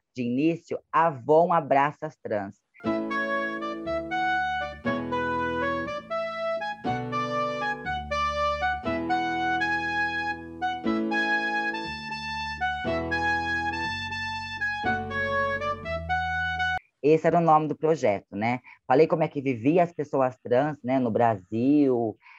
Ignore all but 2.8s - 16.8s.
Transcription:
<<
  \new Staff \with { instrumentName = "Bandoneon" } { \time 4/4 \key a \major \tempo 4 = 120 e''8 cis''4 d''8 e''8 fis''4 d''8 | cis''8 b'4 cis''8 d''8 e''4 gis''8 | fis''8 d''4 gis''8 fis''8 d''4 fis''8 | e''8 fis''4 gis''4. r8 fis''8 |
e''8 gis''4~ gis''16 a''8. a''4 fis''8 | e''8 gis''4~ gis''16 a''8. a''4 gis''8 | fis''8 cis''4 d''8 e''8 fis''4 fis''8 | }
  \new Staff \with { instrumentName = "Nylon-string guitar" } { \time 4/4 \key a \major <e a cis' e'>2 r2 | <b, e gis b e'>2 r2 | <b, d b d' fis'>2 r2 | <b, e gis b e'>1 |
<e a cis' e'>2 r2 | <b, e gis b fis'>2 r2 | <d a d' fis'>2 r2 | }
  \new Staff \with { instrumentName = "Upright bass" } { \clef bass \time 4/4 \key a \major a,,2 d,2 | e,2 a,,2 | b,,2 d,2 | e,1 |
a,,2 d,2 | e,2 fis,,2 | fis,,2 e,2 | }
>>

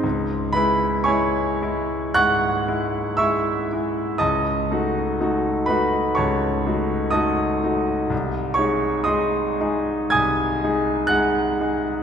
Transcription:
\new Staff \with { instrumentName = "Grand piano" } { \time 4/4 \key cis \minor \tempo 4 = 61 << { r8 <b' b''>8 <cis'' gis'' cis'''>4 <fis'' cis''' fis'''>4 <e'' cis''' e'''>4 | <dis'' a'' dis'''>4. <b' b''>8 <cis'' a'' cis'''>4 <dis'' a'' dis'''>4 | r8 <cis'' cis'''>8 <dis'' bis'' dis'''>4 <gis'' dis''' gis'''>4 <fis'' fis'''>4 | } \\ { cis,8 <gis e'>8 <gis e'>8 <gis e'>8 gis,8 <gis e'>8 <gis e'>8 <gis e'>8 | cis,8 <a dis' fis'>8 <a dis' fis'>8 <a dis' fis'>8 cis,8 <a dis' fis'>8 <a dis' fis'>8 <a dis' fis'>8 | bis,,8 <gis dis' gis'>8 <gis dis' gis'>8 <gis dis' gis'>8 bis,,8 <gis dis' gis'>8 <gis dis' gis'>8 <gis dis' gis'>8 | } >> }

